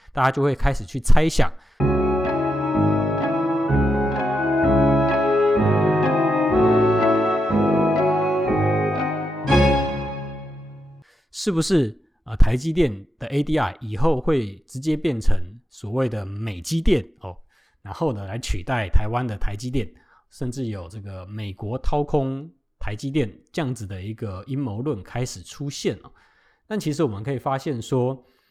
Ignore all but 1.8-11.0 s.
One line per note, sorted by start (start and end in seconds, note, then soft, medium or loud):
1.80 2.16 C#2 medium
1.80 2.17 C#3 medium
1.80 3.69 C#3 medium
1.80 2.23 C#4 medium
1.80 2.23 F#4 medium
1.80 3.66 C#5 medium
1.80 3.66 E5 medium
1.80 2.37 G#5 soft
1.80 3.42 G#5 medium
1.89 2.86 E4 soft
2.01 2.61 C#5 soft
2.14 2.49 E5 soft
2.25 2.74 G#3 medium
2.25 2.61 C#4 medium
2.25 2.62 E5 medium
2.25 2.62 G#5 medium
2.25 3.20 C#6 soft
2.29 2.52 E4 medium
2.39 3.32 G#5 soft
2.50 3.22 D#4 medium
2.50 3.09 E5 soft
2.62 2.98 C#5 soft
2.74 3.12 G#1 medium
2.74 3.13 G#2 medium
2.74 3.24 G#3 medium
2.74 6.55 G#3 soft
2.87 3.72 E4 soft
2.99 3.57 C#5 soft
3.10 3.44 E5 soft
3.21 3.72 E3 medium
3.21 3.57 C#4 medium
3.21 3.69 E4 medium
3.21 3.58 E5 medium
3.21 3.57 G#5 medium
3.21 3.71 C#6 soft
3.34 4.28 G#5 soft
3.45 3.71 E5 soft
3.59 3.72 C#5 soft
3.68 4.07 C#2 medium
3.68 4.07 C#3 medium
3.68 4.63 C#3 medium
3.68 4.17 F#3 medium
3.68 4.15 G#4 medium
3.68 4.66 C5 medium
3.68 4.66 F#5 medium
3.68 6.56 G#5 medium
3.82 4.66 F#4 soft
3.94 4.51 C5 soft
4.06 4.39 F#5 soft
4.15 4.63 G#3 medium
4.15 4.51 C4 medium
4.15 4.41 F#4 medium
4.15 4.52 F#5 medium
4.15 4.52 G#5 medium
4.15 4.66 C6 soft
4.29 5.21 G#5 soft
4.39 5.09 E4 medium
4.39 4.66 F#5 soft
4.52 4.66 C5 soft
4.64 5.01 C#2 medium
4.64 5.60 C#3 medium
4.64 5.02 C#3 medium
4.64 5.60 C#4 medium
4.64 5.58 C#5 medium
4.64 5.58 E5 medium
4.76 5.60 E4 soft
4.87 5.45 C#5 medium
4.99 5.33 E5 soft
5.10 5.46 C#4 medium
5.10 5.58 G#4 medium
5.10 5.46 E5 medium
5.10 5.46 G#5 medium
5.10 5.60 C#6 medium
5.22 6.16 G#5 soft
5.35 5.60 E5 soft
5.46 5.60 C#5 soft
5.58 5.95 G#1 medium
5.58 5.96 G#1 medium
5.58 6.55 G#2 medium
5.58 5.96 G#2 medium
5.58 6.05 D#4 medium
5.58 6.05 F#4 medium
5.58 6.51 C5 medium
5.58 6.56 D#5 medium
5.70 6.55 D#4 soft
5.81 6.39 C5 medium
5.93 6.28 D#5 soft
6.04 6.40 C4 medium
6.04 6.52 C4 medium
6.04 6.30 E4 medium
6.04 6.41 D#5 medium
6.04 6.40 G#5 medium
6.04 6.54 C6 medium
6.17 6.55 G#5 soft
6.28 6.52 D#4 medium
6.28 6.55 D#5 soft
6.40 6.54 C5 medium
6.51 6.91 A1 medium
6.51 7.51 A2 medium
6.51 6.91 A2 medium
6.51 7.00 A3 medium
6.51 6.99 F#4 medium
6.51 8.15 C#5 medium
6.51 8.19 E5 medium
6.51 7.49 A5 medium
6.65 7.60 C#4 medium
6.76 7.23 C#5 medium
6.89 7.36 E4 soft
6.99 7.48 A3 medium
6.99 7.37 C#4 medium
6.99 7.24 E4 medium
6.99 7.38 C#5 medium
6.99 7.36 E5 medium
6.99 7.98 C#6 medium
7.13 8.09 E5 soft
7.24 7.35 F#4 medium
7.24 7.72 C#5 medium
7.37 7.85 E4 soft
7.49 7.87 G#1 medium
7.49 7.88 G#1 medium
7.49 8.45 G#2 medium
7.49 7.88 G#2 medium
7.49 7.97 B3 medium
7.49 7.97 E4 medium
7.49 8.49 G#5 medium
7.62 8.49 C#4 soft
7.74 8.21 C#5 soft
7.86 8.34 E4 medium
7.97 8.34 C#4 medium
7.97 8.46 C#4 medium
7.97 8.46 F#4 medium
7.97 8.34 C#5 medium
7.97 8.34 E5 medium
7.97 8.50 C#6 medium
8.10 8.49 E5 soft
8.23 8.49 C#5 soft
8.35 8.49 E4 soft
8.46 8.87 G#1 medium
8.46 9.51 G#2 medium
8.46 8.87 G#2 medium
8.46 8.96 C4 medium
8.46 8.89 G#4 medium
8.46 9.19 C5 medium
8.46 9.19 D#5 medium
8.46 9.24 F#5 medium
8.60 9.51 D#4 soft
8.73 9.36 C5 soft
8.86 9.23 D#5 soft
8.91 8.98 E4 soft
8.97 9.36 C4 soft
8.97 9.09 C4 soft
8.97 9.49 D#4 medium
8.97 9.36 D#5 medium
8.97 9.36 F#5 soft
8.97 9.51 C6 soft
9.11 9.51 F#5 soft
9.24 9.51 D#5 soft
9.37 9.51 C5 soft
9.43 9.77 C#3 medium
9.43 9.77 C#4 soft
9.49 9.70 C#2 medium
9.49 9.77 C#2 medium
9.49 9.78 C#3 medium
9.49 9.70 F3 medium
9.49 9.70 C#4 medium
9.49 9.77 F4 medium
9.49 9.71 G#4 medium
9.49 9.77 G#4 medium
9.49 9.70 C#5 medium
9.49 9.78 C#5 medium
9.49 9.77 G#5 medium
9.53 9.77 C#5 medium
9.53 9.77 G#5 medium